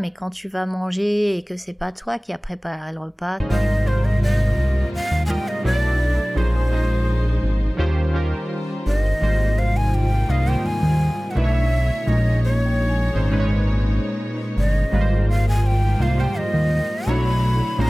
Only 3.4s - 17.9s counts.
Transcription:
Already playing: A#2 F3 G#3 C#4 D#4 G#4 C5 C#5 D#5 F5
3.49 G#1 G#2 C3 G3 A#3 F4 A#4 C5 D#5
3.84 G#2 G3 F4 A#4 C5
4.05 D#5
4.23 D#5
4.58 C2
4.93 D#2 F5
5.11 D#2
5.26 G#2 G3 F4 A#4 G#5
5.30 D#5 G5
5.48 D#5
5.64 B1 B2 F#3 A3 D4 E4 A4 B4 D5
5.73 D5
6.35 A#1 A#2 F3 G#3 C#4 D#4 G#4 C5
6.71 A#2 F3 C#4 D#4 G#4 D#5
7.43 G#1
7.77 D#2 D#3 G3 C#4 F4 G4 C5
8.13 D#3 C#4 F4 G4 A#4
8.86 G1 D#5
9.21 G#1 G#2 C3 D#3 G3 A#3 F4 C5
9.58 C5 F5
9.77 D#5 G#5
9.94 G5
10.03 F4
10.28 C2 G#2 D#3 G3 A#3 F4 D#5 F5
10.46 G#2 D#3 G3 A#3 F4 C5 G5
10.65 D#2 G#5
10.83 D#2
11.31 B2 F#5
11.35 B1 D3 A3 D4 E4 B4 C#5 E5
11.44 C#5
12.06 A#1 A#2 G#3 C#4 D#4 C#5 D#5
12.44 C#5 D#5
12.66 G5
12.89 G#5
13.13 G#1 A#2 G#3 C#4 D#4 C5
13.30 A#2 G#3 C#4 D#4 B4
13.40 C#5
14.57 G1 D#5
14.91 G#1 G#2 F3 G3 A#3 F4 B4 F5
15.01 C5
15.16 G#4
15.31 F5
15.49 G#5
15.67 G5
15.99 C2 G#2 G3 A#3 F4 C5 F5
16.17 G#2 A#3 F4 G4 C5 G5
16.36 D#2 D#5
16.54 D#2
17.06 B1 B2 D3 F#3 A3 D4 E4 C#5 B5
17.77 A#1 A#2 C#3 G#3 C#4 D#4 C5 A#5

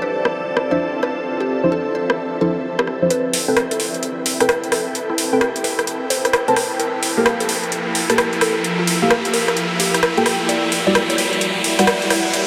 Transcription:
Already playing: C4 F4 G4 A4 D5 A5
0.02 B4
0.25 cross-stick
0.57 cross-stick
0.71 F3 D4 E4 C5 E5
0.81 E5
1.03 B4, cross-stick
1.40 G4
1.64 F3 D4 E4 C5
1.72 A4
1.95 C5
2.10 cross-stick
2.41 F3 D4 E4 A4 C5
2.79 G4, cross-stick
2.87 cross-stick
3.02 F3 D4 E4 C5
3.10 E4 B4 E5, closed hi-hat, riser
3.33 G5, open hi-hat
3.42 B4
3.47 C4 A4 B4 G5
3.57 cross-stick, closed hi-hat
3.71 A4, closed hi-hat
3.80 open hi-hat
3.94 closed hi-hat
4.03 closed hi-hat
4.26 open hi-hat
4.40 C4 A4 B4 G5, cross-stick, closed hi-hat
4.49 cross-stick, closed hi-hat
4.64 closed hi-hat
4.72 A4, cross-stick, open hi-hat
4.95 closed hi-hat
5.09 E4
5.18 open hi-hat
5.33 C4 A4 B4 G5
5.41 G4, cross-stick, closed hi-hat
5.56 closed hi-hat
5.64 B4, open hi-hat
5.79 cross-stick, closed hi-hat
5.87 closed hi-hat
6.10 C5, open hi-hat
6.25 cross-stick, closed hi-hat
6.33 cross-stick, closed hi-hat
6.48 C4 A4 A#4 B4 A5, closed hi-hat
6.56 F3, cross-stick, open hi-hat
6.80 A#4, closed hi-hat
6.88 A#4
7.03 open hi-hat
7.17 A#3 G4 A4 A#4 F5
7.26 cross-stick, closed hi-hat
7.40 A4, closed hi-hat
7.49 open hi-hat
7.63 closed hi-hat
7.72 closed hi-hat
7.95 open hi-hat
8.10 A#3 G4 A4 A#4 A5, cross-stick, closed hi-hat
8.18 cross-stick, closed hi-hat
8.33 closed hi-hat
8.41 A4, cross-stick, open hi-hat
8.64 closed hi-hat
8.79 F4
8.87 open hi-hat
9.02 A#3 G4 A4 F5
9.10 G4, cross-stick, closed hi-hat
9.25 closed hi-hat
9.34 A#4, open hi-hat
9.48 cross-stick, closed hi-hat
9.57 closed hi-hat
9.80 G4, open hi-hat
9.94 cross-stick, closed hi-hat
10.03 cross-stick, closed hi-hat
10.17 A#3 F4 G4 A4 G5, closed hi-hat
10.26 cross-stick, open hi-hat
10.49 E4 D5, closed hi-hat
10.72 open hi-hat
10.87 G3 E4 F#4 D5 F#5
10.91 G4, cross-stick, closed hi-hat
11.10 C#5, closed hi-hat
11.18 open hi-hat
11.33 closed hi-hat
11.41 closed hi-hat
11.64 open hi-hat
11.77 G3 E4 F#4 D5 F#5, cross-stick, closed hi-hat
11.87 cross-stick, closed hi-hat
12.02 closed hi-hat
12.10 C#5, cross-stick, open hi-hat
12.34 closed hi-hat

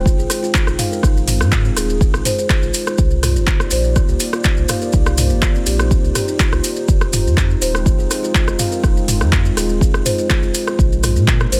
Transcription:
Already playing: D#1 G#3 C4 D#4 C5 G5
0.06 F4, kick, maracas
0.18 G#1 G#4, maracas
0.30 D#4, cross-stick, open hi-hat, maracas
0.43 F4, maracas
0.54 kick, clap, maracas
0.67 G#1, cross-stick, maracas
0.79 F5, mid tom, open hi-hat, maracas
0.92 A#4, maracas
1.03 G#1 D#4 G#4, kick, cross-stick, maracas
1.17 maracas
1.28 mid tom, open hi-hat, maracas
1.41 G#2, cross-stick, maracas
1.52 F4, kick, clap, maracas
1.65 C4, maracas
1.77 D#1 G#4, cross-stick, open hi-hat, maracas
1.90 maracas
2.01 kick, maracas
2.14 G#1, cross-stick, maracas
2.25 C5, mid tom, open hi-hat, maracas
2.39 C5, maracas
2.50 F4, kick, cross-stick, clap, maracas
2.63 G#1 F4, maracas
2.74 open hi-hat, maracas
2.87 cross-stick, maracas
2.98 C2 A#3 D#4 G4 D5, kick, maracas
3.11 maracas
3.23 F4, cross-stick, mid tom, open hi-hat, maracas
3.36 G1, maracas
3.47 kick, clap, maracas
3.60 cross-stick, maracas
3.71 A#1 C5, open hi-hat, maracas
3.84 maracas
3.96 F4, kick, cross-stick, maracas
4.09 C2 G4, maracas
4.20 D#4, open hi-hat, maracas
4.33 F4, cross-stick, maracas
4.44 kick, clap, maracas
4.57 C2, maracas
4.69 F5, cross-stick, mid tom, open hi-hat, maracas
4.82 A#4, maracas
4.92 C2 D#4, kick, maracas
5.06 cross-stick, maracas
5.18 mid tom, open hi-hat, maracas
5.30 G1, maracas
5.42 kick, cross-stick, clap, maracas
5.55 C4, maracas
5.66 A#1 G4, open hi-hat, maracas
5.79 cross-stick, maracas
5.91 kick, maracas
6.04 C2, maracas
6.15 G4, cross-stick, mid tom, open hi-hat, maracas
6.28 D#4, maracas
6.40 F4, kick, clap, maracas
6.52 C2 F4, cross-stick, maracas
6.64 open hi-hat, maracas
6.76 maracas
6.88 F1 G#3 C4 F4, kick, maracas
7.01 cross-stick, maracas
7.13 F4, mid tom, open hi-hat, maracas
7.25 F2, maracas
7.37 kick, cross-stick, clap, maracas
7.50 maracas
7.61 D#1 C5, open hi-hat, maracas
7.75 cross-stick, maracas
7.86 F4, kick, maracas
7.99 F1 G#4, maracas
8.10 D#4, cross-stick, open hi-hat, maracas
8.23 F4, maracas
8.35 kick, clap, maracas
8.47 F1, cross-stick, maracas
8.59 F5, mid tom, open hi-hat, maracas
8.72 A#4, maracas
8.84 F1 D#4, kick, cross-stick, maracas
8.97 maracas
9.08 mid tom, open hi-hat, maracas
9.21 F2, cross-stick, maracas
9.32 F4, kick, clap, maracas
9.45 C4, maracas
9.57 D#1 G#4, cross-stick, open hi-hat, maracas
9.69 maracas
9.81 kick, maracas
9.94 F1, cross-stick, maracas
10.06 C5, mid tom, open hi-hat, maracas
10.18 C5, maracas
10.30 F4, kick, cross-stick, clap, maracas
10.43 F1 F4, maracas
10.54 open hi-hat, maracas
10.67 cross-stick, maracas
10.79 A#1 A#3 D4 A#4, kick, maracas
10.92 maracas
11.03 F4, cross-stick, mid tom, open hi-hat, maracas
11.16 A#2, maracas
11.28 kick, clap, maracas
11.40 cross-stick, maracas
11.52 G#1 C5, open hi-hat, maracas

